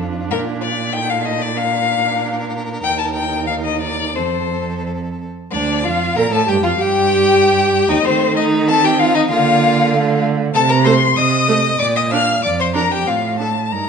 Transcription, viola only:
0.00 0.90 D4 medium
0.94 1.53 D#4 medium
1.57 2.80 D4 medium
2.83 4.13 D#4 medium
4.16 5.28 C4 medium
5.52 5.83 D4 medium
5.84 6.15 F4 medium
6.16 6.23 A#4 loud
6.31 6.46 A4 loud
6.47 6.63 G4 loud
6.63 6.70 F4 loud
6.79 7.91 G4 loud
7.89 8.04 D#4 loud
8.05 8.70 A3 medium
8.68 9.30 C4 loud
9.31 9.95 A#3 loud
9.93 10.55 A3 loud
10.85 11.00 A3 loud
11.48 11.63 A3 loud
12.12 12.26 D4 loud
12.74 12.89 D4 medium
13.06 13.14 C4 medium
13.39 13.47 D4 medium
13.70 13.89 D#4 medium

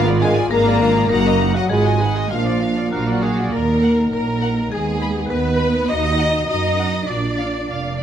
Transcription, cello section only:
0.00 0.43 G#2 medium
0.51 1.03 G#2 medium
1.10 1.63 F#2 medium
1.69 2.23 G#2 medium
2.30 2.84 A#2 medium
2.91 3.45 A#2 medium
2.91 3.49 F#3 medium
3.53 4.11 A#3 medium
4.13 4.70 A#3 medium
4.72 5.29 G#3 medium
5.30 5.87 B3 medium
5.89 6.47 D#4 medium
6.48 7.07 D#4 medium
7.09 7.97 D4 medium

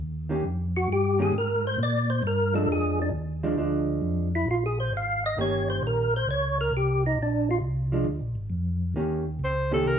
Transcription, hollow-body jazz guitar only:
0.29 0.42 D#3 medium
0.29 0.43 A#3 medium
0.29 0.43 C#4 medium
0.29 0.43 G4 medium
1.19 1.32 D#3 medium
1.19 1.32 A#3 medium
1.19 1.33 C#4 medium
1.19 1.33 G4 medium
2.53 3.10 F3 medium
2.53 3.10 G#3 medium
2.53 3.11 D4 medium
3.43 3.56 F3 medium
3.43 3.56 G#3 medium
3.43 3.57 D4 medium
3.57 4.27 F3 medium
3.57 4.27 G#3 medium
3.57 4.27 D4 medium
5.37 6.06 D#3 medium
5.37 6.07 A#3 medium
5.37 6.07 C#4 medium
5.37 6.07 G4 medium
7.92 8.05 F3 medium
7.92 8.06 G#3 medium
7.92 8.06 D4 medium
8.96 9.23 D#3 medium
8.96 9.23 A#3 medium
8.96 9.24 C#4 medium
8.96 9.24 G4 medium
9.71 9.98 D#3 medium
9.71 9.98 A#3 medium
9.71 9.98 C#4 medium
9.71 9.98 G4 medium

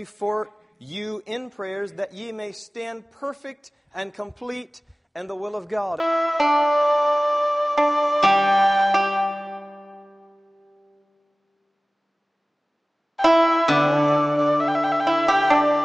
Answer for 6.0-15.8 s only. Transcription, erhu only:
6.00 6.40 E5 medium
6.39 7.78 D5 medium
7.79 8.27 D5 medium
8.26 9.17 G5 medium
13.19 13.28 G5 medium
13.27 13.73 E5 medium
13.71 14.37 D5 medium
14.38 14.62 D5 medium
14.60 14.70 E5 medium
14.68 14.77 G5 medium
14.75 14.85 E5 medium
14.84 14.94 G5 medium
14.92 15.01 E5 medium
15.00 15.11 G5 medium
15.09 15.32 E5 medium
15.30 15.55 G5 medium
15.53 15.84 D5 medium

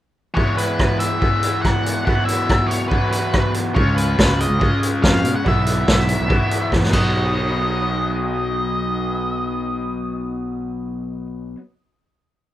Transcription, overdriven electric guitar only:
0.34 1.19 E3 medium
0.34 1.20 G#3 medium
0.34 1.21 B3 medium
0.34 1.23 E4 medium
1.20 2.04 E3 medium
1.20 2.05 G#3 medium
1.20 2.05 B3 medium
1.20 2.06 E4 medium
2.05 2.88 B2 medium
2.05 2.89 E3 medium
2.05 2.89 F#3 medium
2.05 2.91 B3 medium
2.05 2.91 E4 medium
2.89 3.73 B2 medium
2.89 3.73 E3 medium
2.89 3.74 F#3 medium
2.89 3.75 B3 medium
2.89 3.75 E4 medium
3.74 4.58 C#3 medium
3.74 4.59 G#3 medium
3.74 4.59 C#4 medium
3.74 4.60 F4 medium
4.59 5.43 C#3 medium
4.59 5.43 G#3 medium
4.59 5.44 C#4 medium
4.59 5.44 F4 medium
5.44 6.26 B2 medium
5.44 6.27 E3 medium
5.44 6.28 F#3 medium
5.44 6.28 B3 medium
5.44 6.29 E4 medium
6.27 6.89 B2 medium
6.27 6.90 E3 medium
6.27 6.91 F#3 medium
6.27 6.92 B3 medium
6.27 6.93 E4 medium
6.90 11.55 B2 medium
6.90 11.56 F#3 medium
6.90 11.58 B3 medium
6.90 11.59 D#4 medium

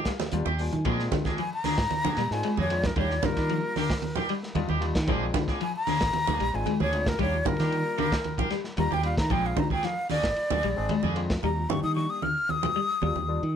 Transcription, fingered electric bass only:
0.33 0.44 D#2 medium
0.46 0.68 D#2 medium
0.73 0.83 D#3 medium
0.85 1.07 A#2 loud
1.78 1.89 G#2 medium
1.91 muted fingered electric bass stroke soft
2.05 2.15 D3 medium
2.17 2.29 A#2 loud
2.31 2.42 G#2 medium
2.58 2.90 F2 medium
2.96 3.18 D#2 loud
3.23 3.35 G2 medium
3.37 3.59 D#3 medium
4.55 4.67 D#2 loud
4.70 4.91 D#2 loud
4.95 5.09 D#3 loud
5.08 5.30 A#1 medium
6.01 6.12 G#1 medium
6.28 6.38 D2 medium
6.41 6.52 A#1 medium
6.55 6.65 G#1 medium
6.80 7.13 D2 medium
7.19 7.41 D#2 loud
7.46 7.57 G2 medium
7.60 7.82 D#3 medium
8.78 8.90 D#2 loud
8.92 9.14 D#2 medium
9.17 9.32 D#3 medium
9.30 9.53 A#1 medium
10.24 10.34 G#1 medium
10.51 10.61 D2 medium
10.64 10.75 A#1 medium
10.78 10.88 G#1 medium
11.04 11.36 F2 medium
11.43 11.65 D#2 loud
11.69 11.81 G2 medium
11.84 12.05 D#3 medium
13.03 13.14 D#2 loud
13.16 13.38 D#2 medium
13.43 13.55 D#3 loud

